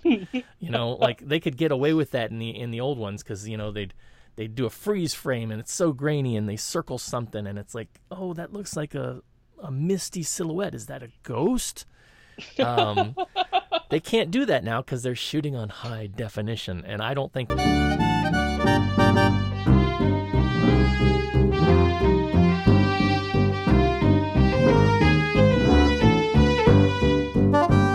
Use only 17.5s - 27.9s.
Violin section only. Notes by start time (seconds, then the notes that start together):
17.56 D5
17.90 D#5
17.98 F#5
18.23 D#5
18.33 D5
18.59 A#4
18.68 D5
19.53 G4
19.70 F4
20.03 D#4
20.37 G4
20.69 G#4
21.52 G4
21.69 F4
22.03 D#4
22.35 F4
22.52 G4
23.52 G4
23.69 F4
24.03 D#4
24.37 G4
24.53 C5
24.69 A#4
25.03 G#4
25.36 C5
25.52 B4
26.01 A4
26.34 B4
26.58 A4
26.67 B4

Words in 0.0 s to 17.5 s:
you know, like they could get away with that in the in the old ones because, you know, they'd they'd do a freeze frame and it's so grainy and they circle something and it's like, oh, that looks like a, a misty silhouette. Is that a ghost? Um, they can't do that now because they're shooting on high definition, and I don't think